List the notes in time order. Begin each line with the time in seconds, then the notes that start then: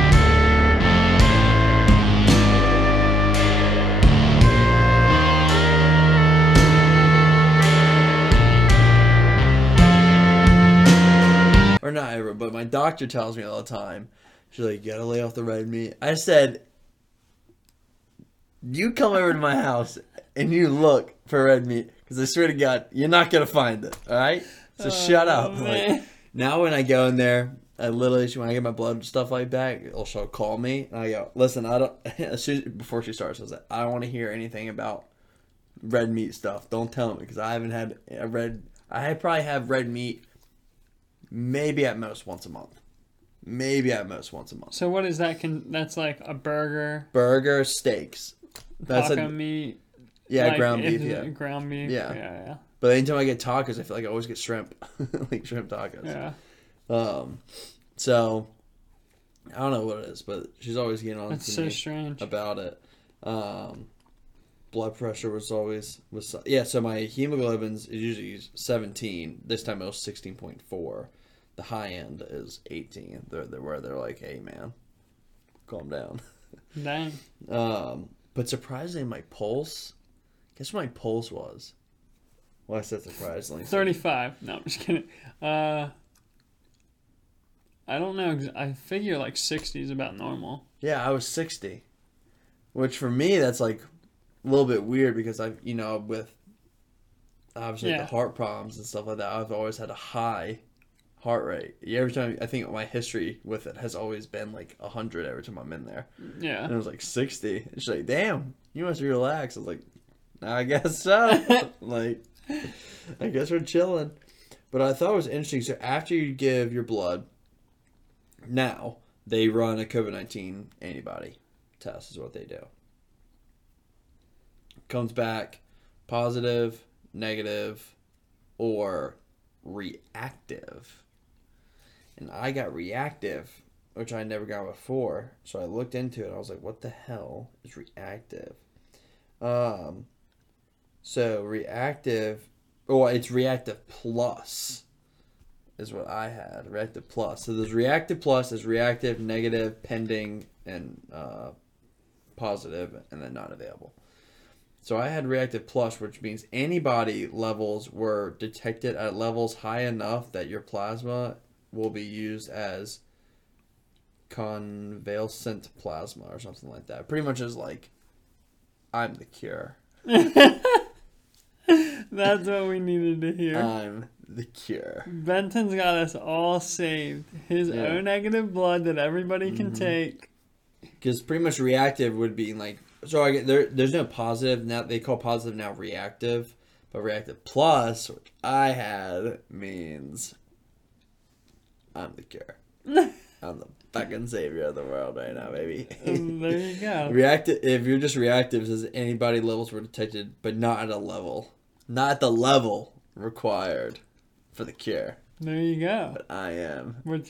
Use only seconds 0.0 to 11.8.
Already playing: D2 G4
0.11 D1 D2 A4, kick, crash
0.80 F1 F2 A4
1.19 A1 A2 C5, kick, crash
1.88 G#1 G#2, kick
2.27 D5, snare, crash
3.34 crash
4.03 D1 D2, kick
4.40 A#1 A#2 C5, kick, crash
5.10 D#2 D#3
5.48 A#4, crash
6.18 A4
6.55 kick, snare, crash
7.60 G4 A4, crash
8.31 A#1 A#2 A4, kick
8.69 A#1 A#2 G4, kick, crash
9.37 C2 C3
9.76 F2 F3 A4, kick, crash
10.45 F2 F3, kick
10.85 A#4, snare, crash
11.21 snare
11.53 G2 G3, kick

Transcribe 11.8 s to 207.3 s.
or not everyone, but my doctor tells me all the time. She's like, you gotta lay off the red meat. I said, you come over to my house and you look for red meat, because I swear to God, you're not gonna find it. All right, so oh, shut Oh, up. Like, now when I go in there, I literally when I get my blood stuff like back, she'll call me and I go, listen, I don't. As soon, before she starts, I was like, I don't want to hear anything about red meat stuff. Don't tell me because I haven't had a red. I probably have red meat, maybe at most once a month, maybe at most once a month. So what is that? Can that's like a burger, Burger, steaks. That's a, meat. Yeah, like, ground beef. Yeah, ground beef. Yeah. yeah, yeah. but anytime I get tacos, I feel like I always get shrimp, like shrimp tacos. yeah. Um, so I don't know what it is, but she's always getting on That's to so me strange. about it. Um, blood pressure was always was yeah. So my hemoglobin's is usually seventeen. This time it was sixteen point four. The high end is eighteen. They're, they're where they're like, hey man, calm down. Dang. Um, but surprisingly, my pulse. Guess what my pulse was? Well, I said surprisingly. Thirty-five. No, I'm just kidding. Uh, I don't know. I figure like sixty is about normal. Yeah, I was 60. Which for me, that's like a little bit weird because I've, you know, with obviously Yeah. the heart problems and stuff like that, I've always had a high heart rate. Every time, I think my history with it has always been like 100 every time I'm in there. Yeah. And it was like 60. It's like, damn, you must relax. I was like, I guess so. like, I guess we're chilling. But I thought it was interesting. So after you give your blood, now they run a COVID 19 antibody test, is what they do. Comes back positive, negative, or reactive. And I got reactive, which I never got before. So I looked into it. I was like, what the hell is reactive? Um, so reactive, oh, it's reactive plus is what I had. Reactive plus. So there's reactive plus, there's reactive, negative, pending, and uh, positive, and then not available. So I had reactive plus, which means antibody levels were detected at levels high enough that your plasma will be used as convalescent plasma or something like that. Pretty much is like, I'm the cure. That's what we needed to hear. I'm the cure. Benton's got us all saved. His Yeah. O negative blood that everybody can Mhm. take. because pretty much reactive would be like so I get there there's no positive now they call positive now reactive but reactive plus which I had means I'm the cure I'm the fucking savior of the world right now baby there you go. reactive if you're just reactive says antibody levels were detected but not at a level not at the level required for the cure There you go. but I am What